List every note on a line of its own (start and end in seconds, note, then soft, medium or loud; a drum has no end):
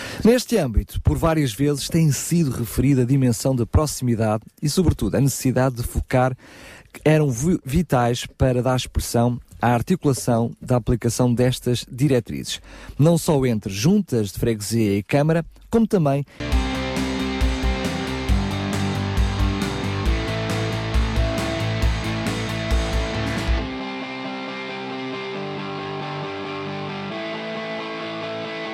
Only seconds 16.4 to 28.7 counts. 16.40 16.52 B1 medium
16.40 16.51 D3 medium
16.40 16.51 A3 medium
16.40 16.51 D4 loud
16.52 16.68 C2 loud
16.52 16.73 C3 loud
16.52 16.74 G3 loud
16.52 16.74 C4 loud
16.52 kick loud
16.52 crash medium
16.74 16.90 C2 medium
16.74 16.95 C3 medium
16.74 16.97 G3 medium
16.74 16.96 C4 medium
16.74 crash medium
16.96 17.13 C2 medium
16.96 17.18 C3 medium
16.96 17.20 G3 medium
16.96 17.20 C4 loud
16.96 snare loud
16.96 crash medium
17.19 17.35 C2 medium
17.19 17.40 C3 medium
17.19 17.41 G3 medium
17.19 17.41 C4 medium
17.19 crash medium
17.41 17.72 C2 medium
17.41 17.61 C3 medium
17.41 17.62 G3 loud
17.41 17.63 C4 loud
17.41 kick loud
17.41 crash medium
17.62 17.83 C3 loud
17.62 17.83 G3 medium
17.62 17.84 C4 loud
17.62 kick medium
17.62 crash medium
17.84 18.00 E2 loud
17.84 18.05 C3 medium
17.84 18.06 G3 medium
17.84 18.07 C4 loud
17.84 snare loud
17.84 crash medium
18.06 18.23 C2 medium
18.06 18.27 C3 medium
18.06 18.28 G3 medium
18.06 18.28 C4 loud
18.06 crash medium
18.28 18.45 G1 medium
18.28 18.49 G2 loud
18.28 18.49 D3 loud
18.28 18.50 G3 loud
18.28 kick loud
18.28 crash medium
18.50 18.66 G1 medium
18.50 18.71 G2 medium
18.50 18.72 D3 medium
18.50 18.72 G3 medium
18.50 crash medium
18.72 18.89 G1 medium
18.72 18.93 G2 loud
18.72 18.93 D3 loud
18.72 18.94 G3 loud
18.72 snare loud
18.72 crash loud
18.94 19.11 G1 medium
18.94 19.15 G2 medium
18.94 19.16 D3 medium
18.94 19.16 G3 medium
18.94 crash medium
19.16 19.49 G1 loud
19.16 19.37 G2 loud
19.16 19.38 D3 medium
19.16 19.38 G3 loud
19.16 kick loud
19.16 crash medium
19.38 19.58 G2 loud
19.38 19.60 D3 loud
19.38 19.60 G3 loud
19.38 kick medium
19.38 crash medium
19.60 19.77 B1 loud
19.60 19.81 G2 loud
19.60 19.82 D3 loud
19.60 19.82 G3 loud
19.60 snare loud
19.60 crash medium
19.82 19.99 G1 medium
19.82 20.04 G2 medium
19.82 20.04 D3 medium
19.82 20.04 G3 medium
19.82 crash medium
20.05 20.21 A1 loud
20.05 20.27 A2 loud
20.05 20.28 E3 loud
20.05 20.28 A3 loud
20.05 kick loud
20.05 crash medium
20.27 20.43 A1 loud
20.27 20.49 A2 loud
20.27 20.50 E3 medium
20.27 20.50 A3 loud
20.27 crash medium
20.49 20.66 A1 loud
20.49 20.71 A2 loud
20.49 20.71 E3 loud
20.49 20.72 A3 loud
20.49 snare loud
20.49 crash medium
20.71 20.88 A1 medium
20.71 20.92 A2 medium
20.71 20.93 E3 loud
20.71 20.93 A3 medium
20.71 crash medium
20.93 21.26 A1 medium
20.93 21.14 A2 loud
20.93 21.16 E3 loud
20.93 21.15 A3 loud
20.93 kick loud
20.93 crash medium
21.16 21.37 A2 loud
21.16 21.39 E3 loud
21.16 21.38 A3 loud
21.16 kick loud
21.16 crash medium
21.38 21.54 C#2 medium
21.38 21.58 A2 loud
21.38 21.60 E3 loud
21.38 21.59 A3 loud
21.38 snare loud
21.38 crash medium
21.59 21.76 A1 loud
21.59 21.80 A2 medium
21.59 21.81 E3 medium
21.59 21.81 A3 loud
21.59 crash medium
21.81 21.98 A1 loud
21.81 22.02 A2 loud
21.81 22.03 E3 loud
21.81 22.04 A3 loud
21.81 kick loud
21.81 crash medium
22.03 22.20 A1 medium
22.03 22.25 A2 medium
22.03 22.25 E3 medium
22.03 22.26 A3 loud
22.03 crash medium
22.26 22.42 A1 medium
22.26 22.47 A2 medium
22.26 22.48 E3 loud
22.26 22.48 A3 loud
22.26 snare loud
22.26 crash medium
22.47 22.63 A1 medium
22.47 22.69 A2 medium
22.47 22.70 E3 medium
22.47 22.71 A3 loud
22.47 crash medium
22.70 23.02 A1 medium
22.70 22.91 A2 medium
22.70 22.92 E3 loud
22.70 22.92 A3 loud
22.70 kick loud
22.70 crash medium
22.92 23.13 A2 medium
22.92 23.13 E3 loud
22.92 23.14 A3 loud
22.92 kick medium
22.92 crash medium
23.14 23.30 C#2 medium
23.14 23.35 A2 medium
23.14 23.36 E3 loud
23.14 23.36 A3 loud
23.14 high tom medium
23.26 snare medium
23.36 23.52 A1 medium
23.36 23.57 A2 medium
23.36 23.58 E3 medium
23.36 23.58 A3 medium
23.36 snare medium
23.48 kick loud
23.58 23.78 C3 loud
23.58 23.80 G3 loud
23.58 23.79 C4 loud
23.79 24.01 C3 medium
23.79 24.02 G3 medium
23.79 24.02 C4 loud
24.02 24.23 C3 loud
24.02 24.25 G3 loud
24.02 24.24 C4 loud
24.24 24.46 C3 medium
24.24 24.47 G3 medium
24.24 24.47 C4 medium
24.47 24.67 C3 medium
24.47 24.68 G3 loud
24.47 24.69 C4 loud
24.69 24.89 C3 loud
24.69 24.90 G3 loud
24.69 24.90 C4 loud
24.90 25.11 C3 medium
24.90 25.12 G3 loud
24.90 25.12 C4 medium
25.13 25.34 C3 loud
25.13 25.34 G3 medium
25.13 25.34 C4 medium
25.34 25.56 G2 medium
25.34 25.56 D3 loud
25.34 25.57 G3 loud
25.57 25.77 G2 medium
25.57 25.77 D3 medium
25.57 25.78 G3 loud
25.78 25.99 G2 loud
25.78 26.00 D3 loud
25.78 26.01 G3 loud
26.00 26.21 G2 loud
26.00 26.22 D3 loud
26.00 26.23 G3 loud
26.22 26.43 G2 medium
26.22 26.44 D3 loud
26.22 26.44 G3 loud
26.44 26.65 G2 loud
26.44 26.66 D3 loud
26.44 26.66 G3 loud
26.66 26.87 G2 medium
26.66 26.87 D3 medium
26.66 26.88 G3 loud
26.88 27.10 G2 medium
26.88 27.10 D3 medium
26.88 27.10 G3 loud
27.11 27.32 A2 loud
27.11 27.33 E3 loud
27.11 27.34 A3 loud
27.33 27.54 A2 medium
27.33 27.55 E3 loud
27.33 27.56 A3 medium
27.55 27.77 A2 medium
27.55 27.77 E3 loud
27.55 27.79 A3 loud
27.78 27.99 A2 medium
27.78 28.00 E3 medium
27.78 28.00 A3 loud
28.00 28.20 A2 medium
28.00 28.21 E3 loud
28.00 28.22 A3 loud
28.22 28.42 A2 loud
28.22 28.43 E3 loud
28.22 28.44 A3 loud
28.43 28.64 A2 medium
28.43 28.65 E3 loud
28.43 28.65 A3 loud
28.65 28.73 A2 medium
28.65 28.73 E3 loud
28.65 28.73 A3 loud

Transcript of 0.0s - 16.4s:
Neste âmbito, por várias vezes tem sido referida a dimensão da proximidade e, sobretudo, a necessidade de focar eram vitais para dar expressão à articulação da aplicação destas diretrizes, não só entre juntas de freguesia e Câmara, como também